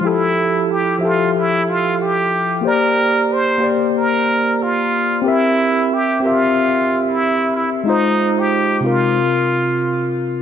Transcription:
X:1
M:4/4
L:1/16
Q:"Swing 16ths" 1/4=92
K:F
V:1 name="Tine electric piano"
[F,EGA]6 [F,GAe]8- [F,GAe]2 | [B,Gcd]6 [B,Gcd]8- [B,Gcd]2 | [CGBe]6 [CGBe]8- [CGBe]2 | [_A,_EFc]6 [C,CFB]8- [C,CFB]2 |]
V:2 name="Muted trumpet"
E4 G2 F2 E2 F2 G4 | B4 c2 z2 B4 F4 | E4 G2 F4- F E3 E2 | _E3 G3 F8 z2 |]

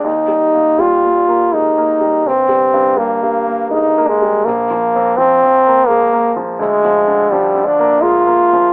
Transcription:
X:1
M:3/4
L:1/8
Q:1/4=83
K:Eb
V:1 name="French horn"
E2 F2 E2 | C2 B,2 E A, | B,2 C2 B, z | A,2 G, D F2 |]
V:2 name="Grand piano" clef=bass
(3E,, G, B,, (3G, B,, B, (3A, B, G, | (3G,,, G, G,, (3G, G,, B, (3A, B, G, | (3B,,, F, F,, (3F, F,, B, (3A, B, F, | (3D,, F, D, (3F, D, B, (3A, B, F, |]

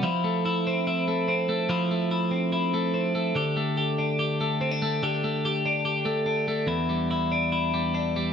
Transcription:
X:1
M:4/4
L:1/16
Q:1/4=144
K:Flyd
V:1 name="Clean electric guitar"
[F,E]2 A,2 E2 C2 E2 A,2 C2 A,2 | [F,E]2 A,2 E2 C2 E2 A,2 C2 A,2 | [D,G]2 A,2 G2 D2 G2 A,2 C D A,2 | [D,G]2 A,2 G2 D2 G2 A,2 D2 A,2 |
[E,,E]2 G,2 E2 D2 E2 G,2 D2 G,2 |]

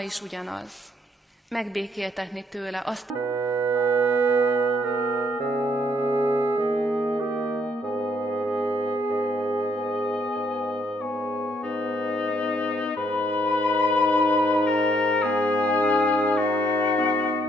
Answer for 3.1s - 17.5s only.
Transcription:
X:1
M:4/4
L:1/8
Q:1/4=51
K:G#m
V:1 name="Flute"
z g2 g g g =g g | g g2 g2 g d2 | b3 a g2 f2 |]
V:2 name="Oboe"
z d2 d e e d d | d d d3 c D2 | B3 A G2 F2 |]
V:3 name="Clarinet"
B3 A G3 =G | G6 z2 | z4 B, C D B, |]
V:4 name="French horn"
z B,2 B, B, B, A, A, | B, B,2 B,2 B,2 B, | D4 D4 |]
V:5 name="Bassoon" clef=bass
B,,2 B,,2 C,2 D,2 | G,,2 G,,2 G,,2 G,,2 | G,,8 |]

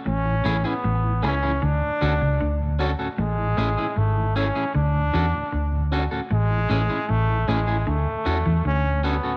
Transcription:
X:1
M:4/4
L:1/16
Q:1/4=77
K:A
V:1 name="Clean electric guitar"
z2 [CEG] [CEG] z2 [CEG] [CEG] z2 [CFA] z3 [CFA] [CFA] | z2 [CEG] [CEG] z2 [CEG] [CEG] z2 [CFA] z3 [CFA] [CFA] | z2 [CEG] [CEG] z2 [CEG] [CEG] z2 [CFA] z3 [CFA] [CFA] |]
V:2 name="Trombone"
C3 B,3 C2 D6 z2 | G,4 A,2 C2 D6 z2 | G,4 A,2 G,2 A,4 C2 B,2 |]
V:3 name="Tonewheel organ"
z2 [A,CG]2 z2 [A,CG]2 z2 [CDF]2 z2 [CDF]2 | z2 [A,CG]2 z2 [A,CG]2 z2 [CDF]2 z2 [CDF]2 | z2 [A,CG]2 z2 [A,CG]2 z2 [CDF]2 z2 [CDF]2 |]
V:4 name="Tonewheel organ" clef=bass
z [A,,E,] z [A,,E,] z [A,,E,] z [A,,E,] z [D,,A,,] z [D,,A,,] z [D,,A,,] z [D,,A,,] | z [A,,E,] z [A,,E,] z [A,,E,] z [A,,E,] z [D,,A,,] z [D,,A,,] z [D,,A,,] z [D,,A,,] | z [A,,E,] z [A,,E,] z [A,,E,] z [A,,E,] z [D,,A,,] z [D,,A,,] z [D,,A,,] z [D,,A,,] |]
V:5 name="Clean electric guitar" clef=bass
A,,2 A,, z A,,2 C,2 D, z D, C, D,2 z2 | A,,2 A,, z G,,2 z2 D,2 E, z D,2 z2 | A,,2 A,, z A,,2 A,,2 D, z E, E, D,2 z2 |]
V:6 name="Fingered electric bass" clef=bass
A,,,2 A,,, z A,,,2 C,,2 D,, z D,, C,, D,,3 z | A,,,2 A,,, z G,,,3 z D,,2 E,, z D,,3 z | A,,,2 A,,, z A,,,2 A,,,2 D,, z E,, E,, D,,3 z |]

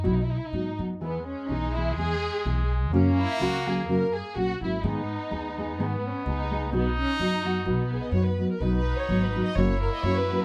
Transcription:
X:1
M:2/4
L:1/16
Q:"Swing" 1/4=126
K:B
V:1 name="Violin section"
(3E D E (3D E D- D2 z2 | B,2 C2 D2 E2 | G6 z2 | C2 E2 F2 G2 |
A2 G2 F2 E2 | D8 | B,2 C2 D4 | B,2 C2 D2 F2 |
B,2 G d c B2 A | B B2 c2 B2 d | c2 A d c B2 A |]
V:2 name="Violin section"
z8 | z8 | z8 | z8 |
z8 | z8 | z8 | z8 |
z8 | [DFB]8 | [A,Fc]8 |]
V:3 name="Nylon-string guitar"
[B,,F,B,DF]2 z2 [F,B,DF]2 [F,B,DF]2 | [E,B,EG]2 z2 [E,B,EG]2 [E,B,EG]2 | [E,B,EG]2 z2 [E,B,EG]2 z2 | [F,,C,F,A,CF]2 z2 [F,A,CF]2 [F,A,CF]2 |
[F,,C,F,A,CF]2 z2 [F,A,CF]2 [F,A,CF]2 | [G,,D,G,B,DG]2 z2 [G,B,DG]2 [G,B,DG]2 | [G,,D,G,B,DG]2 z2 [G,B,DG]2 [G,B,DG]2 | [B,,F,B,DF]2 z2 [F,B,DF]2 [F,B,DF]2 |
[B,,F,B,DF]2 z2 [F,B,DF]2 [F,B,DF]2 | [B,,F,B,DF]2 z2 [F,B,DF]2 [F,B,DF]2 | [F,,C,F,A,CF]2 z2 [F,A,CF]2 [F,A,CF]2 |]
V:4 name="Trumpet"
z8 | G,8- | G,8 | A,8- |
A,6 z2 | B,4 B,4- | B,8 | D8- |
D6 z2 | D8 | E8 |]
V:5 name="Upright bass" clef=bass
B,,,4 G,,2 F,,2 | E,,4 B,,,4 | E,,4 B,,,4 | F,,4 C,,4 |
F,,4 A,,,2 G,,,2 | G,,4 D,,4 | G,,4 C,,4 | B,,,4 F,,4 |
B,,,4 F,,4 | B,,,4 G,,,4 | F,,,4 F,,4 |]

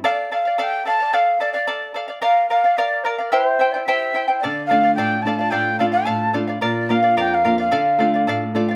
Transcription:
X:1
M:2/4
L:1/16
Q:1/4=110
K:Dm
V:1 name="Quena"
d2 f2 g2 a2 | f2 d d3 z2 | f2 f2 d2 B2 | c3 d e3 z |
d2 f2 g2 a2 | g2 f a3 z2 | d2 f2 g f2 f- | f4- f z3 |]
V:2 name="Charango"
[Adf]2 [Adf] [df] [Adf]2 [Adf] [df] | [Adf]2 [Adf] [df] [Adf]2 [Adf] [df] | [Bdf]2 [Bdf] [df] [Bdf]2 [Bdf] [df] | [EGceg]2 [Eceg] [Ecg] [EGceg]2 [Eceg] [Ecg] |
[Adf]2 [Adf] [df] [Adf]2 [Adf] [df] | [Adf]2 [Adf] [df] [Adf]2 [Adf] [df] | [Bdf]2 [Bdf] [df] [Bdf]2 [Bdf] [df] | [Adf]2 [Adf] [df] [Adf]2 [Adf] [df] |]
V:3 name="Nylon-string guitar"
z8 | z8 | z8 | z8 |
D,2 [A,DF]2 A,,2 [A,DF]2 | A,,2 [A,DF]2 A,,2 [A,DF]2 | B,,2 [B,DF]2 F,,2 [B,DF]2 | D,2 [A,DF]2 A,,2 [A,DF]2 |]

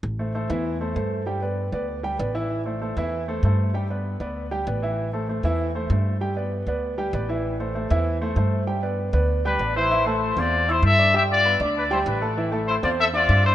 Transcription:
X:1
M:4/4
L:1/16
Q:1/4=194
K:Am
V:1 name="Trumpet section"
z16 | z16 | z16 | z16 |
z16 | z16 | z16 | z8 z2 [DB]4 [Ec]2- |
[Ec]2 [Ec]4 [Fd]4 [Ec]2 [Ae]4 | [Ge]2 [Fd]4 z2 [DB]2 [Ec]2 [DB]3 z | z4 [Ec]2 [Fd]2 [Ae]2 [Fd]4 [Ec]2 |]
V:2 name="Grand piano"
z2 [A,Ac]2 [A,Ac]2 [E,Ee]4 [A,Ac]2 [A,Ac]4 | [G,Gg]2 [B,Bd]4 [B,Bd]4 [G,Gg]2 [B,Bd]2 [E,Ee]2- | [E,Ee]2 [A,Ac]2 [A,Ac]2 [E,Ee]4 [A,Ac]2 [A,Ac]4 | [G,Gg]2 [B,Bd]4 [B,Bd]4 [G,Gg]2 [B,Bd]2 [E,Ee]2- |
[E,Ee]2 [A,Ac]2 [A,Ac]2 [E,Ee]4 [A,Ac]2 [A,Ac]4 | [G,Gg]2 [B,Bd]4 [B,Bd]4 [G,Gg]2 [B,Bd]2 [E,Ee]2- | [E,Ee]2 [A,Ac]2 [A,Ac]2 [E,Ee]4 [A,Ac]2 [A,Ac]4 | [G,Gg]2 [B,Bd]4 [B,Bd]4 [G,Gg]2 [B,Bd]2 [E,Ee]2 |
[E,Ee]2 [A,Aa]4 [Ccc']4 [Eee']4 [Ddd']2 | [G,Gg]4 [B,Bb]2 [Ddd']4 [G,Gg]4 [A,Aa]2 | [E,Ee]2 [A,Aa]4 [Ccc']4 [Cee']4 [Ddd']2 |]
V:3 name="Upright bass" clef=bass
A,,,6 E,,6 G,,4- | G,,6 D,,6 A,,,4- | A,,,6 E,,6 G,,4- | G,,6 D,,6 A,,,4- |
A,,,6 E,,6 G,,4- | G,,6 D,,6 A,,,4- | A,,,6 E,,6 G,,4- | G,,6 D,,6 A,,,4- |
A,,,6 E,,6 G,,4- | G,,6 D,,6 A,,,4- | A,,,6 E,,6 G,,4 |]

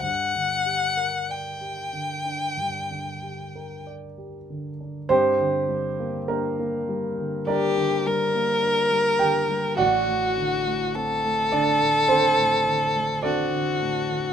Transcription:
X:1
M:4/4
L:1/16
Q:1/4=51
K:Gm
V:1 name="Violin"
^f4 g8 z4 | z8 G2 B6 | ^F4 A8 F4 |]
V:2 name="Grand piano"
z16 | [CGc]4 [B,GB]4 [DBd]6 [Gg]2 | [^Fd^f]6 [Dd]2 [CAc]4 [DAd]4 |]
V:3 name="Grand piano" clef=bass
G,, D, G B d G D, D G,, D, G B d G D, D | G,, D, G, B, D B, G, D, G, D, G, B, D G, D, G, | A,,, A,, D, A, C A, D, A,, D, A,, D, A, C D, A,, D, |]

